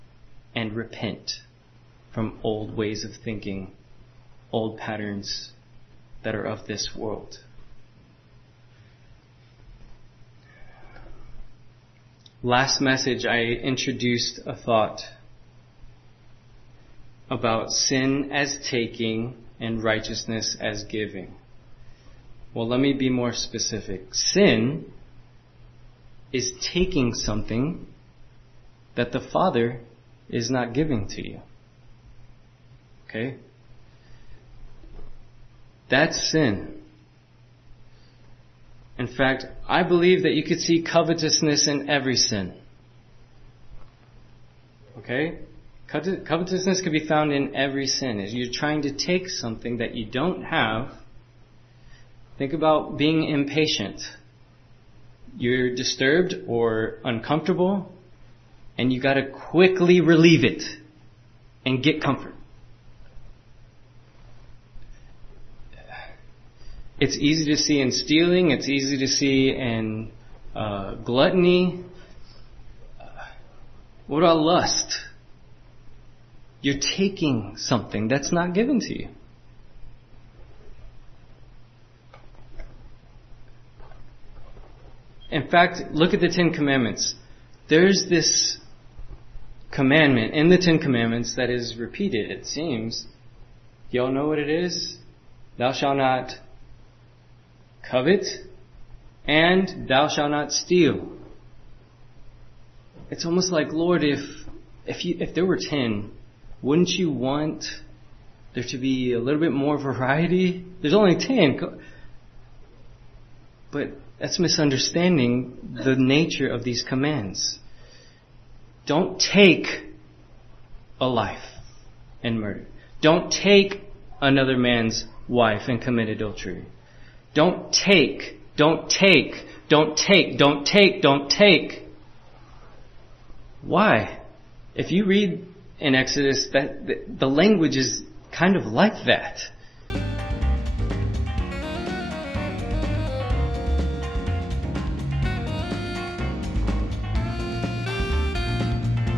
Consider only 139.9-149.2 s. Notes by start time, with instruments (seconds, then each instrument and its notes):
Already playing: upright bass G#1, tine electric piano D#3 G#3 A#3 C4 G#4
139.94 tenor saxophone D4, muted clean electric guitar stroke, snare, ride
140.08 snare
140.18 clean electric guitar D#3 G#3 C4 G4, hi-hat pedal, ride
140.30 tine electric piano D#3 G#3 A#3 C4 A#4, muted upright bass stroke, muted clean electric guitar stroke, kick, ride
140.41 upright bass C2, clean electric guitar D#3 G#3 C4 G4, ride
140.56 snare
140.65 upright bass G1, muted clean electric guitar stroke, hi-hat pedal, ride
140.78 upright bass G#1, tine electric piano D#3 G#3 A#3 C4 G4, muted clean electric guitar stroke, snare, ride
140.90 clean electric guitar D#3 G#3 C4 G4, snare, ride
141.02 muted clean electric guitar stroke, kick
141.14 upright bass D2, muted clean electric guitar stroke, hi-hat pedal, ride
141.26 clean electric guitar G#3 C4 G4, ride
141.37 upright bass D#2, tine electric piano D#3 F#3 A#3 C#4 F4, clean electric guitar D#3 A#3 C#4 F#4, kick, ride
141.52 tenor saxophone C#4
141.62 tine electric piano D#3 F#3 A#3 C#4 F4, tenor saxophone D#4, muted upright bass stroke, muted clean electric guitar stroke, hi-hat pedal, ride
141.74 upright bass D#2, tenor saxophone F4, ride
141.86 tenor saxophone F#4, muted clean electric guitar stroke, snare, ride
142.00 tenor saxophone F4, snare
142.11 clean electric guitar D#3 A#3 C#4 F#4, tenor saxophone D#4, hi-hat pedal, ride
142.22 tenor saxophone C#4, muted upright bass stroke, muted clean electric guitar stroke, ride
142.34 upright bass G#1, clean electric guitar D#3 A#3 C4 F#4, tine electric piano F#3 G#3 A#3 C4 D#4, tenor saxophone D4, ride
142.50 tenor saxophone F#3
142.58 upright bass F#1, tenor saxophone A#3, muted clean electric guitar stroke, hi-hat pedal, ride
142.71 upright bass G#1, tenor saxophone D#4, muted clean electric guitar stroke, snare, ride
142.82 clean electric guitar D#3 A#3 C4 F#4, tenor saxophone D4, snare, ride
142.95 tenor saxophone D#4, muted clean electric guitar stroke, kick
143.05 upright bass G#2, tenor saxophone C4, muted clean electric guitar stroke, hi-hat pedal, ride
143.20 clean electric guitar A#3 C4 F#4, tenor saxophone B3
143.30 upright bass C#2, clean electric guitar D#3 G#3 C4 F4, tine electric piano F3 G#3 C4 C#4 D#4, kick, ride
143.34 tenor saxophone A#3
143.54 tine electric piano F3 G#3 C4 C#4 D#4, muted upright bass stroke, muted clean electric guitar stroke, hi-hat pedal, ride
143.66 upright bass C#2, snare, ride
143.78 muted clean electric guitar stroke, snare, ride
143.92 snare
144.02 clean electric guitar D#3 G#3 C4 F4, hi-hat pedal, ride
144.15 tine electric piano F3 G#3 C4 C#4 F4, muted clean electric guitar stroke, kick, snare, ride
144.26 upright bass F2, clean electric guitar D#3 G#3 C4 F4, ride
144.40 muted clean electric guitar stroke, snare
144.50 upright bass C2, muted clean electric guitar stroke, hi-hat pedal, ride
144.62 upright bass C#2, tine electric piano F3 G#3 C4 C#4 D#4, muted clean electric guitar stroke, ride
144.75 clean electric guitar D#3 G#3 C4 F4, snare, ride
144.87 muted clean electric guitar stroke, kick
144.97 upright bass C#2, muted clean electric guitar stroke, hi-hat pedal, ride
145.11 clean electric guitar G#3 C4 F4, ride
145.22 upright bass G#1, clean electric guitar D#3 A#3 C4 F#4, tine electric piano F#3 G#3 A#3 C4 D#4, tenor saxophone F#4, kick, ride
145.38 tenor saxophone A#3
145.46 tine electric piano F#3 G#3 A#3 C4 D4, tenor saxophone D#4, muted upright bass stroke, muted clean electric guitar stroke, hi-hat pedal, ride
145.59 upright bass G#1, ride
145.63 tenor saxophone F4
145.71 muted clean electric guitar stroke, snare, ride
145.84 snare
145.95 clean electric guitar D#3 A#3 C4 F#4, hi-hat pedal, ride
146.07 muted upright bass stroke, muted clean electric guitar stroke, snare, ride
146.18 upright bass C2, clean electric guitar D#3 A#3 C4 F#4, tine electric piano F#3 G#3 A#3 C4 D#4, ride
146.42 upright bass F#1, muted clean electric guitar stroke, hi-hat pedal, ride
146.54 upright bass G#1, muted clean electric guitar stroke, snare, ride
146.67 clean electric guitar D#3 A#3 C4 F#4, snare, ride
146.80 muted clean electric guitar stroke, kick
146.90 upright bass G#1, muted clean electric guitar stroke, hi-hat pedal, ride
147.04 clean electric guitar A#3 C4 F#4
147.13 upright bass A#1, tine electric piano F3 A3 A#3 C4 D4, clean electric guitar F3 C4 D4 A4, tenor saxophone F4, kick, ride
147.38 tine electric piano F3 A3 A#3 C4 F4, muted upright bass stroke, muted clean electric guitar stroke, hi-hat pedal, ride
147.50 upright bass A#1, snare, ride
147.62 muted clean electric guitar stroke, snare, ride
147.77 snare
147.86 clean electric guitar F3 C4 D4 A4, tenor saxophone G4, hi-hat pedal, ride
147.97 tine electric piano F3 A3 A#3 C4 D4, muted upright bass stroke, kick, snare, ride
148.10 upright bass D2, clean electric guitar F3 C4 D4 A4, ride
148.26 muted clean electric guitar stroke
148.35 upright bass A1, tenor saxophone F4, muted clean electric guitar stroke, hi-hat pedal, ride
148.46 upright bass A#1, tine electric piano F3 A3 A#3 C4 D4, muted clean electric guitar stroke, snare, ride
148.59 clean electric guitar F3 C4 D4 A4, snare, ride
148.72 muted clean electric guitar stroke, kick
148.83 upright bass A#1, muted clean electric guitar stroke, hi-hat pedal, ride
148.97 clean electric guitar C4 D4 A4, ride
149.06 upright bass A#1, tine electric piano F3 A3 A#3 C4 F4, clean electric guitar F3 C4 D4 A4, kick, ride